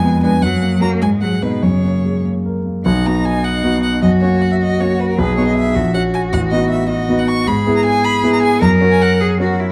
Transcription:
0.00 0.40 F2 medium
0.00 0.22 G#3 medium
0.00 0.34 B3 medium
0.00 0.22 G#5 loud
0.22 0.30 G#3 medium
0.22 0.40 D4 medium
0.22 0.41 B4 medium
0.22 0.44 G#5 loud
0.42 1.00 F#2 medium
0.42 0.82 F#3 medium
0.42 0.81 F#5 loud
0.62 0.93 A#3 medium
0.81 1.02 A#3 medium
0.81 0.99 C#4 medium
0.81 0.99 F#4 medium
0.81 0.90 A#5 loud
1.01 1.61 G#2 medium
1.01 1.23 G#3 medium
1.01 1.10 G#5 medium
1.22 1.42 F#3 medium
1.22 1.55 G#3 medium
1.22 1.44 F#5 medium
1.42 1.64 B2 medium
1.42 1.61 B3 soft
1.42 1.61 D#4 soft
1.42 1.64 B4 medium
1.62 2.82 F#2 medium
1.62 2.24 C#3 medium
1.62 2.24 C#5 medium
1.84 2.16 A#3 soft
2.05 2.25 G#3 soft
2.25 2.57 A#3 soft
2.46 2.78 A#4 medium
2.66 2.86 A#3 soft
2.85 3.05 B1 medium
2.85 3.99 D#4 medium
2.85 3.08 F#5 medium
3.05 3.60 B3 medium
3.05 3.60 D#4 medium
3.05 3.60 F#4 medium
3.05 3.27 A#5 medium
3.25 3.46 G#5 loud
3.44 3.82 F#5 loud
3.64 3.99 B3 medium
3.64 3.99 D#4 medium
3.64 4.00 F#4 medium
3.83 4.02 F#5 medium
4.02 4.22 F#2 medium
4.02 5.16 F#4 medium
4.02 4.10 D#5 medium
4.21 4.76 A#3 medium
4.21 4.76 C#4 medium
4.21 4.76 F#4 medium
4.21 4.43 C#5 medium
4.41 4.51 F#5 medium
4.52 4.56 E5 medium
4.61 4.82 D#5 loud
4.80 5.14 A#3 medium
4.80 5.15 C#4 medium
4.80 5.15 F#4 medium
4.80 5.01 C#5 loud
5.00 5.09 B4 medium
5.10 5.20 A#4 medium
5.18 5.37 B1 medium
5.18 5.77 G#4 medium
5.18 5.37 B4 loud
5.37 5.72 B3 medium
5.37 5.72 D#4 medium
5.37 5.72 F#4 medium
5.37 5.46 C#5 medium
5.47 5.55 D#5 medium
5.56 5.93 E5 loud
5.75 5.94 A#1 medium
5.75 6.88 F#4 medium
5.94 6.29 C#4 medium
5.94 6.29 F#4 medium
5.94 6.02 F#5 loud
6.14 6.21 G#5 loud
6.33 6.51 A1 medium
6.33 6.40 F#5 loud
6.51 7.05 B3 medium
6.51 7.05 D#4 medium
6.51 7.05 F#4 medium
6.51 6.70 D#5 loud
6.70 6.89 E5 loud
6.89 7.48 F#4 medium
6.89 7.20 D#5 loud
7.09 7.43 B3 medium
7.09 7.43 D#4 medium
7.09 7.43 F#4 medium
7.19 7.30 F#5 medium
7.28 7.49 C#6 loud
7.47 7.65 G#2 medium
7.47 8.62 G#4 loud
7.47 7.76 B5 loud
7.66 8.20 B3 medium
7.66 8.20 E4 medium
7.66 8.20 G#4 medium
7.76 7.85 A#5 loud
7.85 8.06 G#5 loud
8.04 8.32 B5 loud
8.23 8.58 B3 medium
8.23 8.59 E4 medium
8.23 8.59 G#4 medium
8.33 8.42 A#5 loud
8.43 8.61 G#5 loud
8.61 8.81 F#2 medium
8.61 9.22 A#4 loud
8.61 8.70 A#5 loud
8.81 9.36 C#4 medium
8.81 9.36 F#4 medium
8.81 9.37 A#4 medium
8.91 9.03 G#5 loud
9.02 9.21 F#5 loud
9.20 9.39 G#4 loud
9.40 9.72 C#4 medium
9.40 9.61 F#4 medium
9.40 9.72 F#4 medium
9.40 9.72 A#4 medium
9.60 9.72 E4 medium

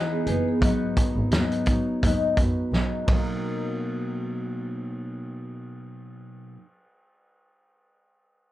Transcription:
0.00 0.26 E3 medium
0.00 0.27 B3 medium
0.00 0.27 D#4 medium
0.00 0.25 G#4 medium
0.11 0.26 B3 medium
0.11 0.26 G#4 medium
0.26 0.35 F#1 medium
0.26 0.63 B3 soft
0.26 0.62 D#4 soft
0.26 0.46 D#4 medium
0.26 0.61 G#4 medium
0.26 0.45 B4 medium
0.26 closed hi-hat medium
0.47 0.80 B3 medium
0.47 0.80 G#4 medium
0.62 0.70 G#1 medium
0.62 0.97 G#2 medium
0.62 0.98 F#3 medium
0.62 0.98 B3 medium
0.62 0.97 D#4 medium
0.62 kick medium
0.62 closed hi-hat medium
0.97 1.33 B3 medium
0.97 1.33 D#4 soft
0.97 kick medium
0.97 closed hi-hat medium
1.01 1.32 F#3 soft
1.16 1.24 G#1 medium
1.32 1.40 D#2 medium
1.32 1.68 G#2 medium
1.32 1.68 F#3 medium
1.32 1.68 B3 medium
1.32 snare loud
1.32 closed hi-hat medium
1.36 1.67 D#4 medium
1.52 closed hi-hat soft
1.66 1.75 G#2 medium
1.66 2.03 B3 soft
1.66 2.03 D#4 medium
1.66 kick medium
1.66 closed hi-hat medium
1.71 2.04 F#3 soft
2.03 2.11 D#2 medium
2.03 2.39 G#2 medium
2.03 2.39 F#3 medium
2.03 2.39 B3 medium
2.03 2.38 D#4 medium
2.03 kick medium
2.03 closed hi-hat medium
2.37 2.45 F#2 medium
2.37 2.74 B3 soft
2.37 2.74 D#4 soft
2.37 kick medium
2.37 closed hi-hat medium
2.42 2.73 F#3 soft
2.72 2.80 B1 medium
2.72 3.08 G#2 medium
2.72 3.08 F#3 medium
2.72 3.09 B3 medium
2.72 3.09 D#4 medium
2.72 snare soft
3.06 3.16 B1 medium
3.06 6.56 B2 medium
3.06 6.59 F#3 medium
3.06 kick medium
3.06 ride medium
3.12 6.62 A#3 medium
3.12 6.64 D#4 medium

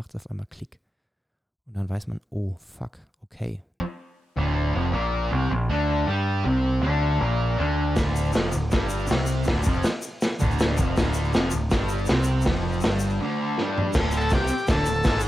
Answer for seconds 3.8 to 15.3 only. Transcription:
4.36 4.72 D1 medium
4.36 4.74 D2 medium
4.36 4.74 D3 medium
4.74 4.93 F1 medium
4.74 4.92 F2 medium
4.74 4.93 F3 loud
4.93 5.29 A#1 medium
4.93 5.31 A#2 medium
4.93 5.31 A#3 loud
5.32 5.50 C2 medium
5.32 5.51 C3 medium
5.32 5.51 C4 loud
5.51 5.68 A#1 medium
5.51 5.66 A#2 medium
5.70 6.05 D2 medium
5.70 6.07 D3 medium
5.70 6.08 D4 medium
6.07 6.43 G2 medium
6.07 6.45 G3 medium
6.07 6.45 G4 loud
6.44 6.81 C2 medium
6.44 6.82 C3 medium
6.44 6.83 C4 medium
6.82 7.18 D2 medium
6.82 7.20 D3 medium
6.82 7.20 D4 medium
7.19 7.56 A#1 medium
7.19 7.57 A#2 medium
7.19 7.58 A#3 medium
7.58 7.94 D2 medium
7.58 7.94 D3 medium
7.58 7.96 D4 loud
7.95 8.32 D1 medium
7.95 8.33 D2 medium
7.95 8.33 D3 medium
7.95 kick loud
7.95 snare loud
7.95 open hi-hat soft
7.95 shaker medium
8.16 shaker medium
8.25 shaker soft
8.33 8.52 F1 medium
8.33 8.52 F2 medium
8.33 8.52 F3 medium
8.33 snare loud
8.33 open hi-hat medium
8.33 shaker medium
8.52 8.71 D1 medium
8.52 8.68 D2 medium
8.52 shaker medium
8.71 9.07 G1 medium
8.71 9.07 G2 medium
8.71 9.08 G3 medium
8.71 kick loud
8.71 snare medium
8.71 open hi-hat medium
8.71 shaker medium
8.89 shaker medium
8.99 shaker soft
9.07 9.45 C2 medium
9.07 9.45 C3 medium
9.07 9.46 C4 loud
9.07 shaker medium
9.11 snare loud
9.11 open hi-hat medium
9.26 shaker loud
9.44 9.65 D2 medium
9.44 9.66 D3 medium
9.44 shaker medium
9.48 9.65 D1 medium
9.48 kick loud
9.48 snare loud
9.48 open hi-hat medium
9.63 9.83 F1 loud
9.63 9.84 F2 medium
9.63 9.84 F3 loud
9.63 kick loud
9.63 shaker loud
9.83 snare loud
9.83 open hi-hat medium
9.83 shaker medium
10.02 shaker medium
10.21 snare loud
10.21 open hi-hat medium
10.21 shaker medium
10.39 10.76 D1 medium
10.39 10.77 D2 loud
10.39 10.77 D3 medium
10.39 kick medium
10.39 shaker loud
10.51 shaker soft
10.59 snare loud
10.59 open hi-hat medium
10.59 shaker medium
10.77 10.96 F1 medium
10.77 10.96 F2 medium
10.77 10.97 F3 loud
10.77 kick medium
10.77 shaker medium
10.96 11.32 D1 medium
10.96 11.33 D2 medium
10.96 11.34 D3 medium
10.96 kick loud
10.96 snare loud
10.96 open hi-hat medium
10.96 shaker medium
11.14 shaker loud
11.24 shaker soft
11.33 11.52 F1 medium
11.33 11.52 F2 medium
11.33 11.52 F3 medium
11.33 snare loud
11.33 open hi-hat soft
11.33 shaker medium
11.51 11.70 D1 medium
11.51 11.68 D2 medium
11.51 shaker medium
11.70 12.06 G1 medium
11.70 12.08 G2 medium
11.70 12.08 G3 medium
11.70 kick loud
11.70 snare loud
11.70 open hi-hat medium
11.70 shaker medium
11.89 shaker medium
11.98 shaker soft
12.06 12.45 C3 medium
12.06 12.46 C4 loud
12.06 snare loud
12.06 open hi-hat soft
12.06 shaker medium
12.10 12.44 C2 medium
12.24 shaker medium
12.42 12.84 F2 medium
12.42 shaker medium
12.46 12.81 F1 medium
12.46 12.84 F3 medium
12.46 kick loud
12.46 snare loud
12.46 open hi-hat medium
12.72 shaker soft
12.81 13.18 G1 medium
12.81 13.20 G2 medium
12.81 13.20 G3 medium
12.81 snare loud
12.81 open hi-hat medium
12.81 shaker medium
12.99 shaker medium
13.10 shaker soft
13.21 13.57 D2 medium
13.21 13.58 D3 medium
13.58 13.95 G2 medium
13.58 13.95 G3 loud
13.58 snare medium
13.78 floor tom medium
13.93 14.29 D1 medium
13.93 14.32 D2 medium
13.93 14.32 D3 loud
13.93 kick loud
13.93 snare loud
13.93 crash loud
13.93 shaker medium
14.11 shaker medium
14.17 14.33 A4 loud
14.17 shaker soft
14.29 14.49 C2 medium
14.29 14.50 C3 medium
14.29 14.50 C4 medium
14.29 kick loud
14.29 snare loud
14.29 open hi-hat medium
14.29 shaker medium
14.34 14.68 G4 loud
14.47 muted distorted electric guitar stroke medium
14.47 muted picked electric bass stroke soft
14.47 shaker medium
14.58 shaker soft
14.67 14.85 D1 medium
14.67 14.86 D2 medium
14.67 14.86 D3 loud
14.67 kick loud
14.67 snare loud
14.67 open hi-hat medium
14.67 shaker medium
14.71 15.22 A4 loud
14.86 15.04 D1 medium
14.86 15.02 D2 medium
14.86 shaker medium
15.04 15.27 G#1 medium
15.04 15.27 G#2 loud
15.04 15.27 G#3 loud
15.04 kick loud
15.04 snare loud
15.04 open hi-hat medium
15.04 shaker medium
15.20 shaker medium

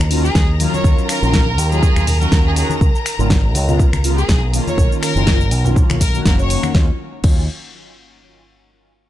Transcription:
0.00 0.28 D#2 medium
0.00 6.76 A#4 medium
0.00 6.76 A#5 medium
0.00 shaker soft
0.10 0.25 D#3 medium
0.10 0.25 F#3 medium
0.10 0.25 C#4 medium
0.10 0.26 F4 loud
0.10 open hi-hat loud
0.10 shaker medium
0.24 0.44 G#4 medium
0.24 shaker soft
0.35 0.65 D#2 loud
0.35 kick loud
0.35 snare loud
0.35 shaker soft
0.59 1.19 D#3 medium
0.59 1.19 F#3 medium
0.59 1.19 C#4 medium
0.59 1.20 F4 loud
0.59 open hi-hat loud
0.59 shaker medium
0.73 0.93 C#5 loud
0.73 high conga medium
0.73 shaker soft
0.84 0.93 D#2 loud
0.84 kick loud
0.84 shaker soft
0.98 shaker soft
1.09 1.69 A#4 loud
1.09 finger snap medium
1.09 open hi-hat loud
1.09 shaker medium
1.22 1.58 A#1 medium
1.22 1.44 D#3 loud
1.22 1.44 F#3 medium
1.22 1.44 C#4 medium
1.22 1.44 F4 loud
1.22 shaker soft
1.33 kick loud
1.33 snare loud
1.33 high conga medium
1.33 shaker soft
1.58 1.88 D#2 medium
1.58 open hi-hat loud
1.58 shaker medium
1.71 2.04 D#3 medium
1.71 2.05 F#3 medium
1.71 2.05 C#4 medium
1.71 2.05 F4 medium
1.71 2.18 G#4 loud
1.71 shaker soft
1.83 kick loud
1.83 shaker soft
1.96 2.25 D#2 medium
1.96 finger snap medium
1.96 high conga medium
1.96 shaker soft
2.07 open hi-hat loud
2.07 low conga medium
2.07 shaker medium
2.20 2.79 D#3 medium
2.20 2.79 F#3 medium
2.20 2.80 C#4 medium
2.20 2.80 F#4 medium
2.20 2.41 A#4 medium
2.20 shaker soft
2.32 2.62 D#2 loud
2.32 kick loud
2.32 snare loud
2.32 shaker soft
2.46 2.53 G#4 medium
2.56 2.65 G#4 medium
2.56 open hi-hat loud
2.56 shaker medium
2.70 high conga medium
2.70 shaker soft
2.81 2.90 C#2 loud
2.81 kick loud
2.81 shaker soft
2.95 shaker soft
3.06 finger snap medium
3.06 open hi-hat loud
3.06 shaker medium
3.18 3.55 G#1 loud
3.18 3.31 C#3 medium
3.18 3.32 G#3 medium
3.18 3.32 B3 medium
3.18 3.32 F4 loud
3.18 shaker soft
3.30 kick loud
3.30 snare loud
3.30 high conga medium
3.30 shaker soft
3.55 3.85 C#2 medium
3.55 open hi-hat loud
3.55 shaker medium
3.67 3.90 C#3 medium
3.67 3.90 G#3 medium
3.67 3.90 B3 medium
3.67 3.90 F4 loud
3.67 low conga medium
3.67 shaker soft
3.79 kick loud
3.79 shaker soft
3.93 4.22 C#2 medium
3.93 finger snap medium
3.93 high conga medium
3.93 shaker soft
4.04 4.19 C#3 medium
4.04 4.19 G#3 medium
4.04 4.19 B3 medium
4.04 4.19 F4 loud
4.04 open hi-hat loud
4.04 shaker medium
4.18 4.38 G#4 medium
4.18 shaker soft
4.29 4.59 B1 loud
4.29 kick loud
4.29 snare loud
4.29 shaker soft
4.52 5.12 D#3 medium
4.52 5.13 A#3 medium
4.52 5.13 C#4 medium
4.52 5.13 F4 loud
4.52 open hi-hat loud
4.52 shaker medium
4.67 4.87 C#5 loud
4.67 high conga medium
4.67 shaker soft
4.78 4.86 B1 loud
4.78 kick loud
4.78 shaker soft
4.92 shaker soft
5.02 5.62 A#4 loud
5.02 finger snap medium
5.02 open hi-hat loud
5.02 shaker medium
5.15 5.52 F#1 loud
5.15 5.37 D#3 medium
5.15 5.37 A#3 medium
5.15 5.38 C#4 medium
5.15 5.38 F4 loud
5.15 shaker soft
5.27 kick loud
5.27 snare loud
5.27 high conga medium
5.27 shaker soft
5.41 shaker soft
5.51 5.82 B1 medium
5.51 open hi-hat loud
5.51 shaker medium
5.64 5.98 D#3 medium
5.64 5.98 A#3 medium
5.64 5.98 C#4 medium
5.64 5.98 F4 medium
5.64 low conga medium
5.64 shaker soft
5.76 kick loud
5.76 shaker medium
5.90 6.19 B1 medium
5.90 finger snap medium
5.90 high conga medium
5.90 shaker soft
6.01 6.22 A#4 loud
6.01 kick medium
6.01 open hi-hat loud
6.01 low conga medium
6.01 shaker medium
6.13 6.72 D#3 medium
6.13 6.73 A#3 medium
6.13 6.73 C#4 medium
6.13 6.74 F#4 loud
6.13 shaker soft
6.25 6.55 F#1 medium
6.25 6.36 A#4 medium
6.25 kick loud
6.25 snare loud
6.25 shaker soft
6.39 6.75 C#5 medium
6.39 shaker soft
6.50 open hi-hat loud
6.50 shaker medium
6.63 finger snap medium
6.63 high conga medium
6.63 shaker soft
6.73 6.89 D#2 loud
6.73 6.88 D#3 medium
6.73 6.89 F#3 medium
6.73 6.89 C#4 medium
6.73 6.90 F4 loud
6.73 kick loud
6.73 snare medium
7.22 7.47 D#2 loud
7.22 7.42 D#3 medium
7.22 7.42 F#3 medium
7.22 7.43 C#4 medium
7.22 7.43 F4 loud
7.22 kick loud
7.22 crash medium

